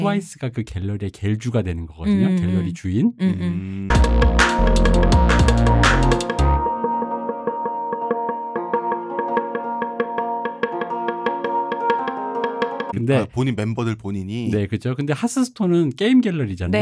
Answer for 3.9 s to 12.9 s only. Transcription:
Already playing: A#1 F3 G#3 A#3 C#4 F4 C5 D#5
3.95 kick, open hi-hat
4.04 cross-stick, closed hi-hat
4.22 kick, cross-stick
4.40 A#3, cross-stick, clap, closed hi-hat
4.49 open hi-hat
4.58 F1
4.67 cross-stick
4.76 closed hi-hat
4.85 cross-stick, open hi-hat
4.94 F3, closed hi-hat
5.03 cross-stick
5.12 A#1 A#3, kick, closed hi-hat
5.30 cross-stick, clap, closed hi-hat
5.39 kick, open hi-hat
5.48 C#4, cross-stick, closed hi-hat
5.57 open hi-hat
5.66 A#3, cross-stick, closed hi-hat
5.84 F1, clap, closed hi-hat
5.94 cross-stick
6.02 F3, closed hi-hat
6.12 cross-stick, open hi-hat
6.21 closed hi-hat
6.30 cross-stick
6.38 C#2 D#4, closed hi-hat
6.56 A#3
6.66 C#5, cross-stick
6.84 cross-stick
6.93 C#4
7.02 cross-stick
7.11 A#3
7.29 cross-stick
7.47 A#3, cross-stick
7.65 cross-stick
7.93 cross-stick
8.01 A#3
8.11 cross-stick
8.29 cross-stick
8.55 F3, cross-stick
8.73 A#3, cross-stick
8.92 cross-stick
9.10 C#4
9.19 cross-stick
9.28 A#3
9.37 cross-stick
9.55 cross-stick
9.64 A#3
9.82 cross-stick
10.00 cross-stick
10.18 A#3, cross-stick
10.45 cross-stick
10.63 cross-stick
10.72 F3
10.81 cross-stick
10.90 A#3
11.08 cross-stick
11.26 C#4, cross-stick
11.44 A#3, cross-stick
11.72 cross-stick
11.80 A#4
11.90 cross-stick
11.99 C4
12.08 cross-stick
12.17 G#3
12.35 A#3
12.44 cross-stick
12.62 cross-stick
12.71 C#4
12.80 cross-stick
12.89 A#3

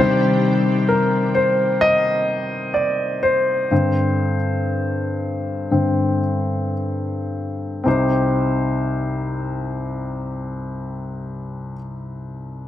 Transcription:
Already playing: C5
0.00 C3 D#3 G3
0.88 A#4
1.35 C5
1.81 D#5
2.74 D5
3.23 C5
3.71 G2 D3 C4
5.71 G2 D3 C4
7.84 C2 C4 D#4 G4
7.88 C5

